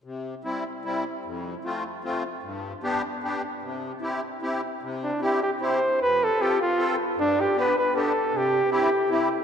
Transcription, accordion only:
X:1
M:3/4
L:1/8
Q:"Swing" 1/4=152
K:C
V:1 name="Accordion"
C,2 [G,CE] z [G,CE] z | F,,2 [A,CF] z [A,CF] z | G,,2 [B,DG] z [B,DG] z | C,2 [CEG] z [CEG] z |
C,2 [CEG] z [CEG] z | F,,2 [CFA] z [CFA] z | G,,2 [B,DG] z [B,DG] z | C,2 [CEG] z [CEG] z |]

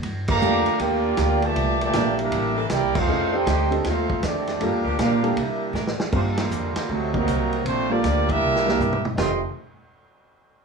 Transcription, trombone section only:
X:1
M:4/4
L:1/8
Q:"Swing" 1/4=158
K:Cmix
V:1 name="Trombone section"
z [D,F,B,]3 [B,DG]3 [B,,E,A,]- | [B,,E,A,] [B,,E,A,]2 [G,B,E]2 z [B,EG] [A,CF]- | [A,CF] [C_EG]2 z [A,CF]2 [_E,A,D]2 | [B,DF]2 [B,DF]2 [G,B,E]2 z2 |
[K:Fmix] C [D,F,B,]3 [C,^F,A,] [C,F,B,]3 | C [F,B,D]2 [G,B,=E]4 z | [F,,C,E,A,] z6 z |]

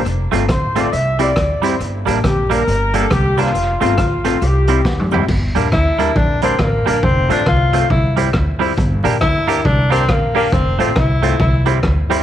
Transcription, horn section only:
X:1
M:4/4
L:1/8
Q:"Swing" 1/4=138
K:Gdor
V:1 name="Horn section"
z2 c d e d2 c | z2 G B2 A G F- | F F2 F G3 z | z8 |
z8 | z8 | z8 |]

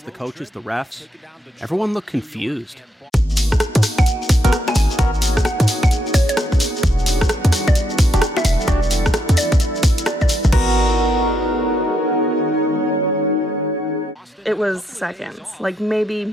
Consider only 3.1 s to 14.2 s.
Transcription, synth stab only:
X:1
M:4/4
L:1/16
Q:"Swing 16ths" 1/4=130
K:G#m
V:1 name="Synth stab"
z8 z3 [B,FA] z4 | [B,FA] z12 z3 | z8 z3 [=DF=G] z4 | [=DF=G] z12 z3 |
[B,FA]16- | [B,FA]16 |]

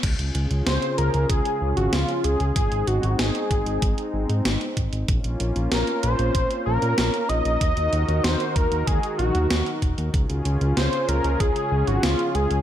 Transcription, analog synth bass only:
X:1
M:4/4
L:1/16
Q:1/4=95
K:Db
V:1 name="Analog synth bass" clef=bass
D,, D,, D,, D,, D,, z D,, D,, D,, z D,, A,,, D,, z D,, D,, | A,,, A,,, A,,, A,,, A,,, z A,,, A,,, A,,, z A,,, A,, A,,, z A,,, A,,, | B,,, B,,, B,,, B,,, B,,, z B,,, B,,, B,,, z B,,, B,, B,,, z B,,, B,,, | E,, E,, E,, E,, E,, z E,, E,, E,, z B,,, E,, E,, z E,,, E,, |
D,, D,, D,, D,, D,, z D,, D,, D,, z D,, A,,, D,, z D,, D,, |]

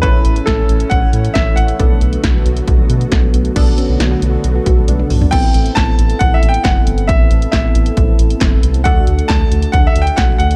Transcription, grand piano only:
X:1
M:4/4
L:1/8
Q:1/4=136
K:Bdor
V:1 name="Grand piano"
B2 A2 f2 e f- | f3 z4 z | z8 | [K:Ador] g2 a2 (3f e g f2 |
e2 e4- e z | f2 a2 (3f e g f f |]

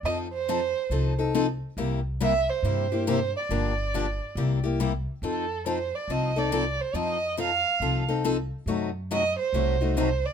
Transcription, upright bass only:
X:1
M:4/4
L:1/8
Q:"Swing" 1/4=139
K:F
V:1 name="Upright bass" clef=bass
F,,4 C,,4 | C,,4 G,,4 | G,,,4 C,,4 | F,,4 C,,4 |
F,,4 C,,4 | ^F,,4 C,,4 |]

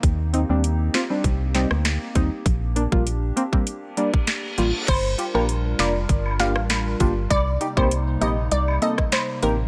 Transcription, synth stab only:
X:1
M:4/4
L:1/16
Q:1/4=99
K:Gm
V:1 name="Synth stab"
z2 [CE] [G,CD] z2 [CF] [G,CD] z2 [G,CE] z3 [G,CE] z | z2 [B,D] [G,B,F] z2 [B,C] [G,B,C] z2 [G,B,D] z3 [G,B,F] z | z2 [FG] [B,DFG] z2 [B,DFB] z3 [B,DFG] z3 [B,DFG] z | z2 [EG] [B,CEG] z2 [B,CEG] z3 [B,CEA] z3 [B,CEG] z |]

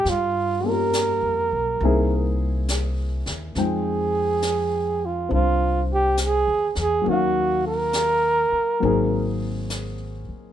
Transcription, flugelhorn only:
X:1
M:4/4
L:1/8
Q:"Swing" 1/4=68
K:Fdor
V:1 name="Flugelhorn"
F B4 z3 | A3 F F G A A | _G B4 z3 |]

